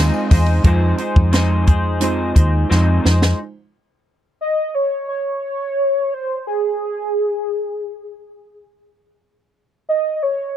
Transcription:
Already playing: synth keys G#3 C4 D#4 F4 C5 F5 G#5 A#5, analog synth pad G#3 D#4 F4, clean electric guitar C4 D#4 G#4 C5
0.14 synth keys D#5, tambourine
0.30 fingered electric bass E2, clean electric guitar D#4 G#4 C5, kick, open hi-hat, ride, tambourine
0.46 ride
0.63 fingered electric bass F2, clean electric guitar F3 C4 D#4 G#4 C5, synth keys G#3 D#4 F4 C5, kick, closed hi-hat
0.98 clean electric guitar D#4 G#4 C5, closed hi-hat
1.16 fingered electric bass F2, kick
1.32 clean electric guitar F3 C4 D#4 G#4 C5, snare, closed hi-hat
1.67 clean electric guitar D#4 G#4 C5, kick, closed hi-hat
2.00 synth keys G#3 D#4 F4 C5, clean electric guitar C4 D#4 G#4 C5, closed hi-hat
2.35 fingered electric bass D#2, clean electric guitar D#4 G#4 C5, kick, closed hi-hat
2.69 fingered electric bass F2, clean electric guitar F3 C4 D#4 G#4 C5, snare
3.03 fingered electric bass F2, clean electric guitar D#4 G#4 C5, snare
3.22 snare
4.41 soft synth lead D#5
4.75 soft synth lead C#5
5.08 soft synth lead C#5
6.14 soft synth lead C5
6.47 soft synth lead G#4
9.89 soft synth lead D#5
10.23 soft synth lead C#5

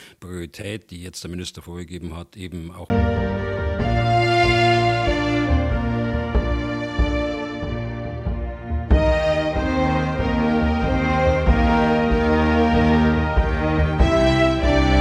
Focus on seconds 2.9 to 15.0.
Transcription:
Already playing: double bass section G1, cello section G2, french horn section A#3, woodwind section D4 G4 A#4 D5, violin section A#4, flute section A#4
2.96 viola section A#4 D5, taiko low
3.16 double bass section G1, cello section G2, viola section G4 A#4, taiko
3.38 viola section A#4 D5
3.59 viola section G4 A#4, taiko low
3.79 double bass section A#1, cello section A#2, woodwind section A#3 D4 F4 D5, viola section D4 D5, french horn section F4, violin section F5, flute section F5, taiko
4.01 viola section F4 F5
4.22 viola section D4 D5
4.43 double bass section A#1, cello section A#2, viola section F4 F5, taiko
4.64 viola section D4 D5
4.85 viola section F4 F5
5.06 double bass section A#1, cello section A#2, viola section D4 D5, french horn section D4, violin section D5, flute section D5, taiko
5.28 viola section F4 F5
5.47 french horn section C4, viola section D4 D5, violin section C5, flute section C5, taiko low
5.68 double bass section A#1, cello section A#2, french horn section A#3, viola section F4 F5, violin section A#4, flute section A#4, taiko
5.92 viola section D4 D5
6.13 viola section F4 F5, taiko low
6.33 double bass section A#1, cello section A#2, french horn section D4, viola section D4 D5, violin section D5, flute section D5, taiko
6.55 viola section F4 F5
6.76 viola section D4 D5
6.98 double bass section A#1, cello section A#2, viola section A4, taiko
7.61 double bass section A#1, cello section A#2, viola section G4, taiko
8.05 taiko low
8.26 double bass section A#1, cello section A#2, viola section F4, taiko
8.70 taiko low
8.89 double bass section D#2, cello section D#3, french horn section D#4, woodwind section D#4 G4 A#4 G5, viola section A#4 D#5, violin section D#5, flute section D#5, taiko
9.12 viola section G4 G5
9.34 viola section A#4 D#5
9.55 double bass section D#2, cello section D#3, french horn section C4, viola section G4 G5, violin section C5, flute section C5, taiko
9.76 viola section A#4 D#5
9.99 viola section G4 G5
10.18 double bass section D#2, cello section D#3, french horn section A#3, violin section A#4, flute section A#4, viola section A#4 D#5, taiko
10.41 viola section G4 G5
10.62 viola section A#4 D#5, taiko low
10.82 double bass section D#2, cello section D#3, french horn section C4, viola section G4 G5, violin section C5, flute section C5, taiko
11.04 viola section A#4 D#5
11.25 viola section G4 G5, taiko low
11.45 double bass section D#2, cello section D#3, french horn section A#3, violin section A#4, viola section A#4 D#5, flute section A#4, taiko
11.68 viola section G4 G5
11.89 viola section A#4 D#5
12.09 double bass section D#2, cello section D#3, french horn section A#3, viola section G4 G5, flute section A#4, violin section A#4, taiko
12.31 viola section A#4 D#5
12.52 viola section G4 G5
12.73 double bass section D#2, cello section D#3, viola section A#4 D#5, taiko
12.94 viola section G4 G5
13.15 viola section A#4 D#5, taiko low
13.36 double bass section D#2, cello section D#3, viola section G4 G5, taiko
13.57 viola section A#4 D#5
13.78 viola section G4 G5, taiko low
13.99 double bass section C2, cello section C3, viola section E4 E5, french horn section E4, woodwind section E4 G4 C5 G5, flute section E5, violin section E5, taiko
14.21 viola section G4 G5
14.43 viola section E4 E5
14.62 double bass section C2, cello section C3, french horn section D4, viola section G4 G5, flute section D5, violin section D5, taiko
14.84 viola section E4 E5

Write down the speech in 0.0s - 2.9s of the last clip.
Priorität, die jetzt der Minister vorgegeben hat, eben auch